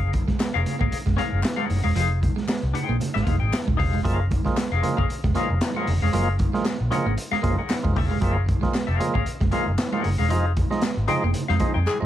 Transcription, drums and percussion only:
0.13 kick medium
0.13 closed hi-hat medium
0.13 muted conga soft
0.13 high conga medium
0.28 kick medium
0.28 snare soft
0.39 snare loud
0.39 clap medium
0.39 closed hi-hat medium
0.66 closed hi-hat medium
0.66 muted conga soft
0.66 low conga medium
0.81 kick medium
0.92 closed hi-hat loud
0.92 muted conga soft
1.07 kick loud
1.07 snare soft
1.18 snare soft
1.18 closed hi-hat medium
1.18 high conga medium
1.43 snare loud
1.43 clap loud
1.43 closed hi-hat loud
1.43 high conga medium
1.57 high conga medium
1.70 open hi-hat medium
1.70 muted conga soft
1.70 low conga medium
1.95 closed hi-hat loud
1.95 muted conga soft
2.23 kick medium
2.23 closed hi-hat medium
2.23 muted conga soft
2.23 high conga medium
2.37 snare soft
2.48 snare loud
2.48 clap medium
2.48 closed hi-hat medium
2.75 closed hi-hat medium
2.75 muted conga soft
2.75 low conga medium
3.00 closed hi-hat medium
3.00 low conga medium
3.16 snare soft
3.27 kick medium
3.27 snare soft
3.27 closed hi-hat medium
3.27 high conga medium
3.52 snare loud
3.52 clap medium
3.52 closed hi-hat loud
3.52 high conga medium
3.67 kick medium
3.67 high conga medium
3.79 kick loud
3.79 open hi-hat medium
3.79 muted conga soft
3.79 low conga medium
4.04 kick loud
4.04 closed hi-hat loud
4.04 muted conga soft
4.31 kick loud
4.31 closed hi-hat medium
4.31 muted conga soft
4.31 high conga loud
4.46 kick medium
4.46 snare soft
4.57 snare loud
4.57 clap medium
4.57 closed hi-hat medium
4.83 closed hi-hat medium
4.83 muted conga soft
4.83 low conga medium
4.98 kick medium
5.10 closed hi-hat medium
5.24 kick loud
5.24 snare soft
5.35 snare soft
5.35 closed hi-hat medium
5.35 high conga medium
5.61 snare loud
5.61 clap loud
5.61 closed hi-hat loud
5.61 muted conga soft
5.61 high conga medium
5.74 high conga medium
5.87 open hi-hat medium
5.87 low conga medium
6.13 closed hi-hat loud
6.13 muted conga soft
6.39 kick medium
6.39 closed hi-hat medium
6.39 muted conga soft
6.39 high conga medium
6.54 snare soft
6.64 snare loud
6.64 clap loud
6.64 closed hi-hat medium
6.64 muted conga soft
6.92 closed hi-hat medium
6.92 low conga medium
7.18 closed hi-hat loud
7.18 muted conga soft
7.33 snare soft
7.44 kick medium
7.44 snare soft
7.44 closed hi-hat medium
7.44 muted conga soft
7.44 high conga medium
7.70 snare loud
7.70 clap loud
7.70 closed hi-hat loud
7.70 muted conga soft
7.70 high conga medium
7.85 kick loud
7.85 high conga medium
7.96 kick loud
7.96 open hi-hat medium
7.96 muted conga soft
7.96 low conga medium
8.22 kick loud
8.22 closed hi-hat loud
8.49 kick loud
8.49 closed hi-hat medium
8.49 high conga loud
8.63 kick medium
8.63 snare soft
8.74 snare loud
8.74 clap medium
8.74 closed hi-hat medium
9.01 closed hi-hat medium
9.01 low conga medium
9.15 kick medium
9.26 closed hi-hat medium
9.41 kick loud
9.41 snare soft
9.52 snare soft
9.52 closed hi-hat medium
9.52 muted conga soft
9.52 high conga medium
9.78 snare loud
9.78 clap loud
9.78 closed hi-hat loud
9.78 high conga medium
9.92 high conga medium
10.04 open hi-hat medium
10.04 low conga medium
10.30 closed hi-hat loud
10.30 muted conga soft
10.57 kick medium
10.57 closed hi-hat medium
10.57 muted conga soft
10.57 high conga medium
10.71 snare soft
10.82 snare loud
10.82 clap loud
10.82 closed hi-hat medium
10.82 muted conga soft
11.08 closed hi-hat medium
11.08 muted conga soft
11.08 low conga medium
11.34 closed hi-hat loud
11.34 muted conga soft
11.34 low conga medium
11.49 snare soft
11.60 kick medium
11.60 snare soft
11.60 closed hi-hat medium
11.60 muted conga soft
11.60 high conga medium
11.86 clap medium
11.86 muted conga soft
11.86 high conga medium
12.00 high conga medium

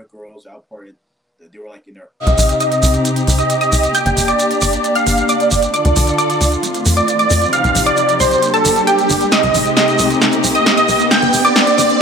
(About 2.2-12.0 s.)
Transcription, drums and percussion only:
2.27 closed hi-hat medium
2.27 shekere soft
2.38 open hi-hat loud
2.38 shekere loud
2.49 closed hi-hat medium
2.49 shekere soft
2.60 closed hi-hat medium
2.60 shekere soft
2.72 closed hi-hat soft
2.72 shekere soft
2.83 open hi-hat medium
2.83 shekere medium
2.93 closed hi-hat medium
2.93 shekere soft
3.05 closed hi-hat medium
3.05 shekere soft
3.16 closed hi-hat medium
3.16 shekere soft
3.27 open hi-hat loud
3.27 shekere medium
3.39 closed hi-hat medium
3.39 shekere soft
3.50 closed hi-hat medium
3.50 shekere soft
3.61 closed hi-hat medium
3.61 shekere soft
3.72 open hi-hat medium
3.72 shekere medium
3.83 closed hi-hat medium
3.83 shekere soft
3.95 closed hi-hat medium
3.95 shekere medium
4.06 closed hi-hat medium
4.06 shekere soft
4.17 open hi-hat loud
4.17 shekere medium
4.28 closed hi-hat medium
4.28 shekere soft
4.39 closed hi-hat medium
4.39 shekere medium
4.51 closed hi-hat medium
4.51 shekere soft
4.61 open hi-hat medium
4.61 shekere loud
4.73 closed hi-hat medium
4.73 shekere soft
4.84 closed hi-hat medium
4.84 shekere medium
4.95 closed hi-hat medium
4.95 shekere soft
5.07 open hi-hat loud
5.07 shekere medium
5.18 closed hi-hat medium
5.18 shekere soft
5.29 closed hi-hat medium
5.29 shekere soft
5.40 closed hi-hat medium
5.40 shekere soft
5.51 open hi-hat medium
5.51 shekere medium
5.63 closed hi-hat medium
5.63 shekere soft
5.74 closed hi-hat medium
5.74 shekere medium
5.85 closed hi-hat medium
5.85 shekere soft
5.96 open hi-hat loud
5.96 shekere medium
6.07 closed hi-hat medium
6.07 shekere soft
6.18 closed hi-hat medium
6.18 shekere medium
6.30 closed hi-hat soft
6.30 shekere soft
6.41 open hi-hat medium
6.41 shekere medium
6.52 closed hi-hat soft
6.52 shekere soft
6.63 closed hi-hat medium
6.63 shekere medium
6.74 closed hi-hat medium
6.74 shekere soft
6.86 open hi-hat loud
6.86 shekere medium
6.97 closed hi-hat medium
6.97 shekere soft
7.08 closed hi-hat medium
7.08 shekere medium
7.19 closed hi-hat soft
7.19 shekere soft
7.30 open hi-hat medium
7.30 shekere medium
7.42 closed hi-hat medium
7.42 shekere soft
7.53 closed hi-hat medium
7.53 shekere medium
7.64 closed hi-hat soft
7.64 shekere soft
7.75 open hi-hat loud
7.75 shekere medium
7.86 closed hi-hat soft
7.86 shekere soft
7.97 closed hi-hat medium
7.97 shekere soft
8.09 closed hi-hat soft
8.09 shekere soft
8.20 open hi-hat medium
8.20 shekere medium
8.31 closed hi-hat medium
8.31 shekere soft
8.42 closed hi-hat medium
8.42 shekere medium
8.54 closed hi-hat soft
8.54 shekere soft
8.65 open hi-hat loud
8.65 shekere medium
8.76 closed hi-hat medium
8.76 shekere soft
8.87 closed hi-hat medium
8.87 shekere medium
8.99 closed hi-hat soft
8.99 shekere soft
9.10 open hi-hat medium
9.10 shekere loud
9.21 closed hi-hat soft
9.21 shekere soft
9.32 snare medium
9.32 closed hi-hat medium
9.32 shekere medium
9.43 closed hi-hat soft
9.43 shekere soft
9.54 open hi-hat loud
9.54 shekere medium
9.66 closed hi-hat soft
9.66 shekere soft
9.77 snare medium
9.77 closed hi-hat medium
9.77 shekere medium
9.88 closed hi-hat soft
9.88 shekere soft
9.99 open hi-hat medium
9.99 shekere medium
10.10 closed hi-hat medium
10.10 shekere soft
10.21 snare medium
10.21 closed hi-hat medium
10.21 shekere medium
10.32 closed hi-hat medium
10.32 shekere soft
10.44 open hi-hat loud
10.44 shekere medium
10.55 closed hi-hat medium
10.55 shekere soft
10.66 snare medium
10.66 closed hi-hat medium
10.66 shekere medium
10.77 closed hi-hat soft
10.77 shekere soft
10.88 open hi-hat medium
10.88 shekere medium
11.00 closed hi-hat medium
11.00 shekere soft
11.11 snare medium
11.11 closed hi-hat medium
11.11 shekere soft
11.22 closed hi-hat medium
11.22 shekere soft
11.33 open hi-hat loud
11.33 shekere medium
11.45 closed hi-hat medium
11.45 shekere soft
11.56 snare medium
11.56 closed hi-hat medium
11.56 shekere medium
11.67 closed hi-hat medium
11.67 shekere soft
11.78 open hi-hat medium
11.78 shekere loud
11.89 closed hi-hat medium
11.89 shekere soft

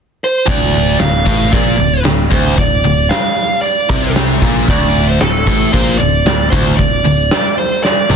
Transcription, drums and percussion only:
0.48 kick loud
0.48 open hi-hat medium
0.74 open hi-hat medium
1.00 snare loud
1.00 open hi-hat medium
1.26 kick loud
1.26 open hi-hat medium
1.52 kick loud
1.52 open hi-hat medium
1.79 open hi-hat medium
2.05 snare loud
2.05 open hi-hat medium
2.31 kick medium
2.31 open hi-hat medium
2.57 kick medium
2.57 open hi-hat medium
2.84 open hi-hat medium
3.10 snare loud
3.10 open hi-hat medium
3.36 open hi-hat medium
3.63 open hi-hat medium
3.89 kick loud
3.89 open hi-hat soft
4.16 snare loud
4.16 open hi-hat medium
4.42 kick medium
4.42 open hi-hat soft
4.68 kick loud
4.68 open hi-hat medium
4.95 open hi-hat soft
5.21 snare loud
5.21 open hi-hat medium
5.47 kick loud
5.47 open hi-hat medium
5.73 kick loud
5.73 open hi-hat medium
5.99 open hi-hat medium
6.26 snare loud
6.26 open hi-hat medium
6.53 kick medium
6.53 open hi-hat soft
6.79 kick medium
6.79 open hi-hat medium
7.06 open hi-hat medium
7.31 snare loud
7.31 open hi-hat medium
7.58 open hi-hat medium
7.85 snare medium
8.10 high tom medium

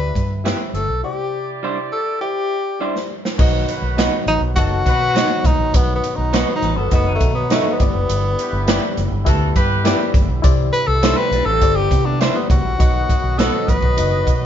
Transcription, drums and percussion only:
0.15 kick medium
0.15 closed hi-hat medium
0.46 snare medium
0.46 closed hi-hat medium
0.75 closed hi-hat medium
2.96 snare medium
3.25 snare medium
3.39 kick loud
3.39 crash medium
3.69 closed hi-hat medium
3.98 snare loud
3.98 closed hi-hat medium
3.98 muted conga soft
3.98 high conga medium
4.14 muted conga soft
4.27 closed hi-hat medium
4.27 low conga medium
4.56 kick medium
4.56 closed hi-hat medium
4.70 muted conga soft
4.85 kick medium
4.85 closed hi-hat medium
4.85 high conga soft
5.14 snare loud
5.14 closed hi-hat medium
5.14 muted conga soft
5.29 muted conga soft
5.29 high conga medium
5.44 kick loud
5.44 closed hi-hat medium
5.44 high conga medium
5.44 low conga medium
5.74 kick loud
5.74 closed hi-hat loud
5.74 muted conga soft
5.90 muted conga soft
6.04 closed hi-hat medium
6.33 snare loud
6.33 closed hi-hat medium
6.33 muted conga soft
6.33 high conga medium
6.48 muted conga soft
6.62 closed hi-hat medium
6.62 low conga medium
6.91 kick medium
6.91 closed hi-hat medium
7.20 kick medium
7.20 closed hi-hat medium
7.20 high conga soft
7.49 snare loud
7.49 closed hi-hat medium
7.49 muted conga soft
7.64 muted conga soft
7.64 high conga medium
7.80 kick medium
7.80 closed hi-hat medium
7.80 high conga medium
7.80 low conga medium
8.09 closed hi-hat loud
8.09 muted conga soft
8.24 muted conga soft
8.39 closed hi-hat medium
8.68 snare loud
8.68 closed hi-hat medium
8.68 muted conga soft
8.68 high conga medium
8.83 muted conga soft
8.97 closed hi-hat medium
8.97 low conga medium
9.26 kick medium
9.26 closed hi-hat medium
9.55 kick medium
9.55 closed hi-hat medium
9.55 high conga soft
9.85 snare loud
9.85 closed hi-hat medium
9.99 muted conga soft
9.99 high conga medium
10.14 kick loud
10.14 closed hi-hat medium
10.14 high conga medium
10.14 low conga medium
10.44 kick loud
10.44 closed hi-hat loud
10.74 closed hi-hat medium
11.03 snare loud
11.03 closed hi-hat loud
11.03 muted conga soft
11.03 high conga medium
11.19 muted conga soft
11.32 closed hi-hat medium
11.32 low conga medium
11.61 kick medium
11.61 closed hi-hat medium
11.91 kick medium
11.91 closed hi-hat medium
11.91 high conga soft
12.21 snare loud
12.21 closed hi-hat medium
12.34 muted conga soft
12.34 high conga medium
12.50 kick loud
12.50 closed hi-hat medium
12.50 high conga medium
12.50 low conga medium
12.80 kick loud
12.80 closed hi-hat medium
12.94 muted conga soft
13.10 kick medium
13.10 closed hi-hat medium
13.38 snare loud
13.38 closed hi-hat medium
13.38 muted conga soft
13.38 high conga medium
13.54 muted conga soft
13.68 kick medium
13.68 closed hi-hat medium
13.68 low conga medium
13.83 kick medium
13.98 closed hi-hat loud
14.11 muted conga soft
14.27 kick medium
14.27 closed hi-hat medium

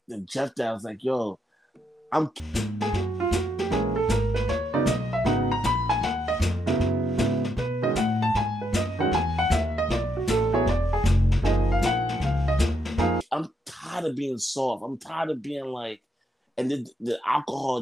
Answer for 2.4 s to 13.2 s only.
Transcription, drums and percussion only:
2.55 snare medium
2.55 hi-hat pedal medium
2.80 snare soft
2.94 brush sweep soft
2.94 snare soft
3.32 snare medium
3.32 hi-hat pedal medium
3.58 snare soft
3.71 brush sweep soft
3.71 snare soft
4.09 snare medium
4.09 hi-hat pedal medium
4.36 snare soft
4.48 brush sweep soft
4.48 snare soft
4.86 snare medium
4.86 hi-hat pedal soft
5.25 brush sweep medium
5.25 snare soft
5.64 snare medium
5.64 hi-hat pedal medium
5.90 snare soft
6.03 brush sweep medium
6.03 snare soft
6.41 snare medium
6.41 hi-hat pedal medium
6.67 snare soft
6.80 brush sweep soft
6.80 snare soft
7.18 snare medium
7.18 hi-hat pedal medium
7.44 snare soft
7.58 brush sweep soft
7.58 snare soft
7.96 snare medium
7.96 hi-hat pedal medium
8.35 brush sweep soft
8.35 snare soft
8.74 snare medium
8.74 hi-hat pedal medium
9.13 brush sweep medium
9.13 snare soft
9.51 snare medium
9.51 hi-hat pedal medium
9.90 brush sweep medium
9.90 snare soft
10.27 snare medium
10.27 hi-hat pedal medium
10.67 brush sweep soft
10.67 snare soft
11.05 snare medium
11.05 hi-hat pedal medium
11.31 snare soft
11.44 brush sweep soft
11.44 snare soft
11.82 snare medium
11.82 hi-hat pedal medium
12.09 snare soft
12.21 brush sweep medium
12.21 snare soft
12.59 snare medium
12.59 hi-hat pedal medium
12.85 snare soft
12.98 brush sweep soft
12.98 snare soft

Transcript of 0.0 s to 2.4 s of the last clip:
the Jeff that was like, yo, I'm